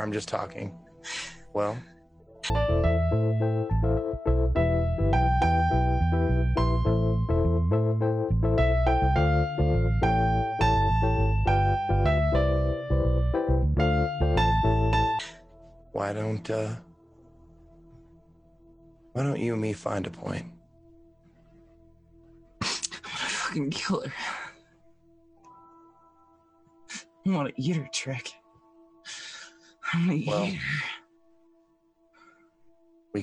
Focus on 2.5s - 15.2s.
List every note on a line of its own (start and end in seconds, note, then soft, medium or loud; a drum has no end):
2.50 2.62 A1 loud
2.50 3.08 A2 medium
2.55 2.85 D5 medium
2.68 2.81 E1 medium
2.68 2.95 E4 medium
2.68 2.96 A4 medium
2.68 2.96 C5 medium
2.68 2.96 E5 medium
2.84 3.08 E2 loud
2.84 3.66 E5 medium
3.11 3.61 A2 medium
3.11 3.29 E4 medium
3.11 3.30 A4 medium
3.11 3.30 C5 medium
3.11 3.30 E5 medium
3.40 3.67 E4 medium
3.40 3.68 A4 medium
3.40 3.68 C5 medium
3.40 3.68 G5 medium
3.70 3.95 A1 medium
3.70 3.83 A5 medium
3.83 4.10 E4 medium
3.83 4.10 A4 medium
3.83 4.10 C5 medium
3.83 3.96 E5 loud
3.83 3.97 F5 medium
3.97 4.26 E5 medium
4.13 muted fingered electric bass stroke soft
4.26 4.51 B1 medium
4.26 4.44 E4 medium
4.26 4.44 A4 medium
4.26 4.45 C5 medium
4.26 4.45 E5 medium
4.55 4.92 E1 loud
4.55 5.38 E3 medium
4.55 4.82 E4 medium
4.55 4.83 G4 medium
4.55 4.82 B4 medium
4.55 5.15 E5 medium
4.55 4.83 E5 medium
4.98 5.12 G1 medium
4.98 5.25 E4 medium
4.98 5.25 G4 medium
4.98 5.26 B4 medium
4.98 5.26 E5 medium
5.13 5.38 B1 loud
5.13 5.40 G5 medium
5.41 5.67 E2 loud
5.41 5.59 E4 medium
5.41 5.60 G4 medium
5.41 5.60 B4 medium
5.41 5.60 E5 medium
5.41 6.60 G5 loud
5.70 5.96 B1 loud
5.70 5.97 E4 medium
5.70 5.97 G4 medium
5.70 5.98 B4 medium
5.70 5.98 E5 medium
6.01 6.24 E2 loud
6.12 6.40 E4 medium
6.12 6.40 G4 medium
6.12 6.40 B4 medium
6.12 6.40 E5 loud
6.29 6.53 B1 loud
6.56 6.82 A#1 medium
6.56 6.74 E4 medium
6.56 6.75 G4 medium
6.56 6.75 B4 medium
6.56 6.75 E5 medium
6.56 8.55 C6 loud
6.85 7.23 A1 loud
6.85 7.68 A2 medium
6.85 7.12 E4 medium
6.85 7.12 A4 medium
6.85 7.12 C5 medium
6.85 7.13 E5 medium
7.29 7.41 E1 medium
7.29 7.55 E4 loud
7.29 7.56 A4 medium
7.29 7.56 C5 medium
7.29 7.56 E5 loud
7.45 7.73 E2 loud
7.71 8.21 A2 loud
7.71 7.90 E4 medium
7.71 7.90 A4 medium
7.71 7.90 C5 medium
7.71 7.90 E5 loud
8.00 8.27 E4 medium
8.00 8.28 A4 medium
8.00 8.28 C5 medium
8.00 8.28 G5 medium
8.30 8.54 A1 medium
8.43 8.70 E4 medium
8.43 8.71 A4 medium
8.43 8.71 C5 medium
8.43 8.71 E5 loud
8.58 8.95 B1 loud
8.58 8.88 E5 medium
8.87 9.05 E4 medium
8.87 9.05 A4 medium
8.87 9.05 C5 medium
8.87 9.05 E5 loud
8.87 9.17 G5 medium
9.02 9.14 C2 medium
9.16 9.41 D2 loud
9.16 9.99 D3 medium
9.16 9.43 F4 medium
9.16 9.43 A4 medium
9.16 9.43 C5 medium
9.16 9.43 D5 medium
9.16 10.05 F5 medium
9.16 9.43 F5 medium
9.58 9.72 D2 medium
9.58 9.85 F4 medium
9.58 9.86 A4 medium
9.58 9.86 C5 medium
9.58 9.86 D5 medium
9.58 9.86 F5 medium
9.74 9.98 A1 loud
10.02 10.39 A1 loud
10.02 10.85 A2 medium
10.02 10.48 E4 medium
10.02 10.48 G4 medium
10.02 10.48 A4 medium
10.02 10.09 C5 medium
10.02 10.49 E5 medium
10.02 10.62 G5 loud
10.09 10.52 C#5 medium
10.59 10.73 A1 medium
10.59 10.86 E4 medium
10.59 10.87 G4 medium
10.59 10.86 A4 medium
10.59 10.87 C#5 medium
10.59 10.87 E5 medium
10.59 11.50 A5 loud
10.75 10.87 G1 medium
10.90 11.14 A1 medium
11.02 11.30 E4 medium
11.02 11.30 G4 medium
11.02 11.30 A4 medium
11.02 11.30 C#5 medium
11.02 11.30 G5 medium
11.18 11.42 G#1 loud
11.46 11.71 G1 loud
11.46 12.29 G2 medium
11.46 11.73 F4 medium
11.46 11.73 G4 medium
11.46 11.73 B4 medium
11.46 11.73 D5 medium
11.46 11.74 F5 medium
11.46 12.07 G5 medium
11.89 12.02 G1 loud
11.89 12.16 F4 medium
11.89 12.16 G4 medium
11.89 12.17 B4 medium
11.89 12.17 D5 medium
11.89 12.17 F5 medium
12.04 12.29 D2 medium
12.04 12.35 E5 medium
12.32 12.70 C2 medium
12.32 13.16 C3 medium
12.32 12.79 E4 medium
12.32 12.79 G4 medium
12.32 12.79 B4 medium
12.32 12.79 C5 medium
12.32 13.46 D5 medium
12.32 12.80 E5 medium
12.90 13.03 C2 medium
12.90 13.17 E4 medium
12.90 13.17 G4 medium
12.90 13.18 B4 medium
12.90 13.18 C5 medium
12.90 13.18 D5 medium
13.05 13.29 B1 medium
13.34 13.61 E4 medium
13.34 13.61 G4 medium
13.34 13.61 B4 medium
13.34 13.61 C5 medium
13.34 13.61 G5 loud
13.48 13.61 C2 medium
13.63 13.75 D2 medium
13.77 14.01 D2 loud
13.77 14.61 D3 medium
13.77 14.04 F4 medium
13.77 14.05 A4 medium
13.77 14.05 C5 medium
13.77 14.05 D5 medium
13.77 14.05 F5 medium
13.77 14.38 F5 medium
14.20 14.33 D2 medium
14.20 14.48 F4 medium
14.20 14.48 A4 medium
14.20 14.48 C5 medium
14.20 14.48 D5 medium
14.20 14.48 G5 medium
14.35 14.59 A1 loud
14.35 14.91 A5 loud
14.63 15.01 A1 loud
14.63 15.19 A2 medium
14.63 15.10 E4 medium
14.63 15.10 G4 medium
14.63 15.11 A4 medium
14.63 15.11 C#5 medium
14.63 15.11 E5 medium
14.93 15.19 A5 loud